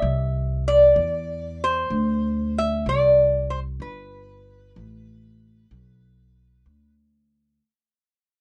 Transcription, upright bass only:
0.02 C2
0.96 E2
1.90 D2
2.86 C2
3.80 G1
4.76 A1
5.71 B1
6.66 D2

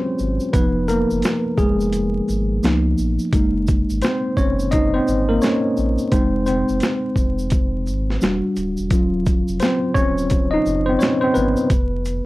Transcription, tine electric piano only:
Already playing: G#3 C4 C#4 G4 G#4 C5 C#5
0.53 F3 B3 D#4 B4
0.88 A#3 A#4
1.58 G#3 G#4
2.63 F3 A#3 B3 D#4
3.33 G#3 A#3 D#4
4.02 C4 C5
4.37 C#4 C#5
4.71 D#4 D#5
4.94 C4 C5
5.29 A#3 A#4
5.42 C#4 C#5
6.12 G#3 C4 D#4 C5
6.46 C4 C5
8.22 G3 D4 F#4
8.91 F#3 C#4 F4
9.60 C4 C5
9.94 C#4 C#5
10.51 D#4 D#5
10.86 C4 C5
10.99 C#4 C#5
11.21 C4 C5
11.34 B3 B4

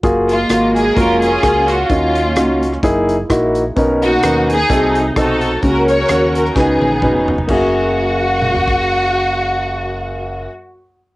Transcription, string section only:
0.30 G#3 A#3 F4
0.75 G#4
0.96 C#4 F4 A#4
1.20 C#4 F4 G#4
1.68 F#4
1.89 A#3 C#4 F4
4.03 A#3 D#4 F#4
4.50 D#4 G#4
5.16 D#4 F#4 A4
5.64 C#4 F#4 A#4
5.88 F#4 A#4 C#5
6.36 A#4
6.56 B3 D#4 G#4
7.49 F#4

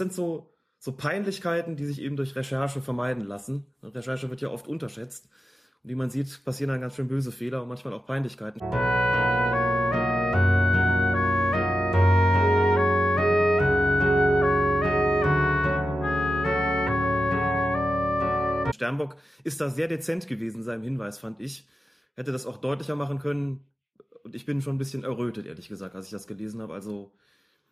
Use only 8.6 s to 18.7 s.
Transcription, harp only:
Already playing: D2 A2 F#3 A3 E4 F#4
8.72 B1
9.12 F#3 A#3 D#4 F4
9.92 F#3 A#3 D#4 F4
10.33 F#2
10.73 F#3 A#3 D#4 F4
11.53 F#3 A#3 D#4 F4
11.93 F#2
12.33 F#3 G#3 D#4 F#4
13.18 F#3 G#3 D#4 F#4
13.59 C#2
14.00 F#3 G#3 D#4 F#4
14.83 F#3 G#3 D#4 F#4
15.24 D2
15.64 F#3 A3 C#4 F#4
16.44 F#3 A3 C#4 F#4
16.87 A2
17.31 F#3 A3 C#4 F#4
18.20 F#3 A3 C#4 F#4
18.65 B1

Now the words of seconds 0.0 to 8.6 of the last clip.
sind so, so Peinlichkeiten, die sich eben durch Recherche vermeiden lassen. Recherche wird ja oft unterschätzt. Und wie man sieht, passieren dann ganz schön böse Fehler und manchmal auch Peinlichkeiten.